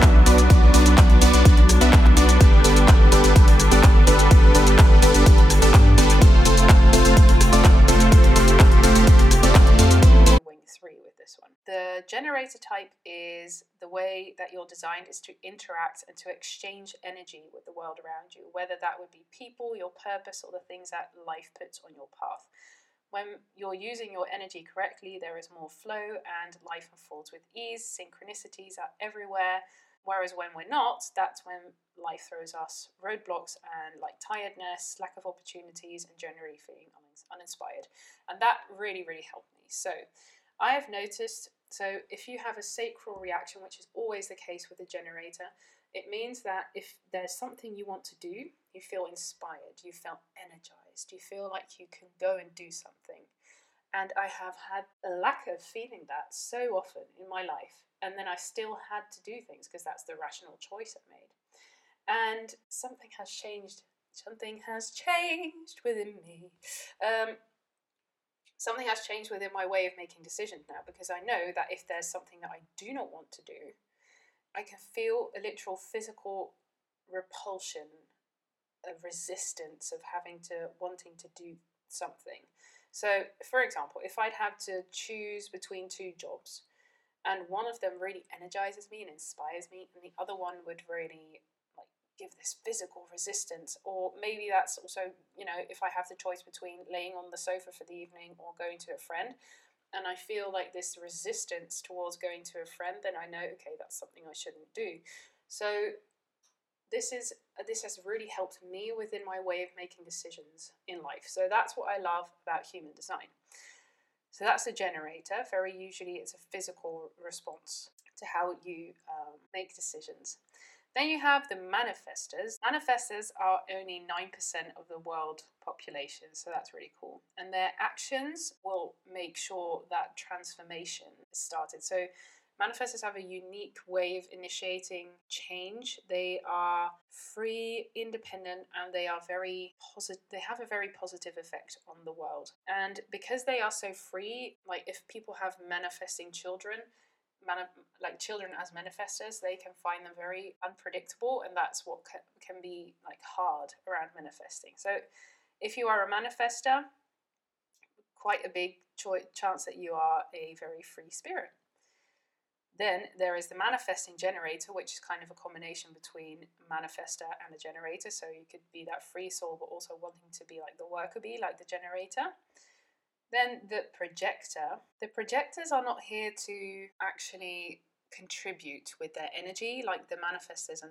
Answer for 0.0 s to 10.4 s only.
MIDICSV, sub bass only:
0, 0, Header, 1, 2, 480
1, 0, Start_track
1, 0, Tempo, 476190
1, 506, Time_signature, 4, 2, 24, 8
1, 10467, End_track
2, 0, Start_track
2, 0, Title_t, "Sub bass"
2, 0, Program_c, 0, 38
2, 25, Note_on_c, 0, 35, 102
2, 242, Note_off_c, 0, 35, 0
2, 266, Note_on_c, 0, 35, 99
2, 482, Note_off_c, 0, 35, 0
2, 505, Note_on_c, 0, 35, 99
2, 721, Note_off_c, 0, 35, 0
2, 746, Note_on_c, 0, 35, 99
2, 962, Note_off_c, 0, 35, 0
2, 985, Note_on_c, 0, 35, 92
2, 1202, Note_off_c, 0, 35, 0
2, 1225, Note_on_c, 0, 35, 97
2, 1322, Note_off_c, 0, 35, 0
2, 1345, Note_on_c, 0, 35, 93
2, 1441, Note_off_c, 0, 35, 0
2, 1465, Note_on_c, 0, 35, 102
2, 1801, Note_off_c, 0, 35, 0
2, 1826, Note_on_c, 0, 35, 95
2, 1922, Note_off_c, 0, 35, 0
2, 1945, Note_on_c, 0, 35, 99
2, 2161, Note_off_c, 0, 35, 0
2, 2184, Note_on_c, 0, 35, 91
2, 2401, Note_off_c, 0, 35, 0
2, 2425, Note_on_c, 0, 31, 100
2, 2641, Note_off_c, 0, 31, 0
2, 2666, Note_on_c, 0, 31, 98
2, 2882, Note_off_c, 0, 31, 0
2, 2906, Note_on_c, 0, 31, 94
2, 3122, Note_off_c, 0, 31, 0
2, 3144, Note_on_c, 0, 31, 97
2, 3241, Note_off_c, 0, 31, 0
2, 3265, Note_on_c, 0, 31, 97
2, 3361, Note_off_c, 0, 31, 0
2, 3384, Note_on_c, 0, 31, 98
2, 3721, Note_off_c, 0, 31, 0
2, 3743, Note_on_c, 0, 31, 99
2, 3841, Note_off_c, 0, 31, 0
2, 3865, Note_on_c, 0, 31, 102
2, 4081, Note_off_c, 0, 31, 0
2, 4104, Note_on_c, 0, 31, 91
2, 4321, Note_off_c, 0, 31, 0
2, 4344, Note_on_c, 0, 31, 101
2, 4561, Note_off_c, 0, 31, 0
2, 4584, Note_on_c, 0, 31, 101
2, 4801, Note_off_c, 0, 31, 0
2, 4824, Note_on_c, 0, 31, 96
2, 5041, Note_off_c, 0, 31, 0
2, 5063, Note_on_c, 0, 31, 96
2, 5161, Note_off_c, 0, 31, 0
2, 5184, Note_on_c, 0, 31, 97
2, 5281, Note_off_c, 0, 31, 0
2, 5305, Note_on_c, 0, 31, 100
2, 5642, Note_off_c, 0, 31, 0
2, 5664, Note_on_c, 0, 31, 98
2, 5761, Note_off_c, 0, 31, 0
2, 5785, Note_on_c, 0, 43, 104
2, 6002, Note_off_c, 0, 43, 0
2, 6026, Note_on_c, 0, 31, 93
2, 6242, Note_off_c, 0, 31, 0
2, 6265, Note_on_c, 0, 29, 99
2, 6482, Note_off_c, 0, 29, 0
2, 6505, Note_on_c, 0, 29, 101
2, 6722, Note_off_c, 0, 29, 0
2, 6745, Note_on_c, 0, 29, 96
2, 6962, Note_off_c, 0, 29, 0
2, 6985, Note_on_c, 0, 29, 94
2, 7081, Note_off_c, 0, 29, 0
2, 7104, Note_on_c, 0, 29, 96
2, 7201, Note_off_c, 0, 29, 0
2, 7225, Note_on_c, 0, 29, 101
2, 7562, Note_off_c, 0, 29, 0
2, 7586, Note_on_c, 0, 29, 94
2, 7682, Note_off_c, 0, 29, 0
2, 7705, Note_on_c, 0, 29, 98
2, 7922, Note_off_c, 0, 29, 0
2, 7944, Note_on_c, 0, 29, 91
2, 8161, Note_off_c, 0, 29, 0
2, 8186, Note_on_c, 0, 29, 100
2, 8402, Note_off_c, 0, 29, 0
2, 8423, Note_on_c, 0, 29, 94
2, 8640, Note_off_c, 0, 29, 0
2, 8666, Note_on_c, 0, 29, 94
2, 8882, Note_off_c, 0, 29, 0
2, 8904, Note_on_c, 0, 29, 100
2, 9001, Note_off_c, 0, 29, 0
2, 9025, Note_on_c, 0, 29, 98
2, 9121, Note_off_c, 0, 29, 0
2, 9146, Note_on_c, 0, 29, 97
2, 9482, Note_off_c, 0, 29, 0
2, 9505, Note_on_c, 0, 29, 93
2, 9601, Note_off_c, 0, 29, 0
2, 9626, Note_on_c, 0, 29, 103
2, 9842, Note_off_c, 0, 29, 0
2, 9864, Note_on_c, 0, 41, 97
2, 10081, Note_off_c, 0, 41, 0
2, 10106, Note_on_c, 0, 33, 101
2, 10322, Note_off_c, 0, 33, 0
2, 10345, Note_on_c, 0, 33, 98
2, 10467, Note_off_c, 0, 33, 0
2, 10467, End_track
0, 0, End_of_file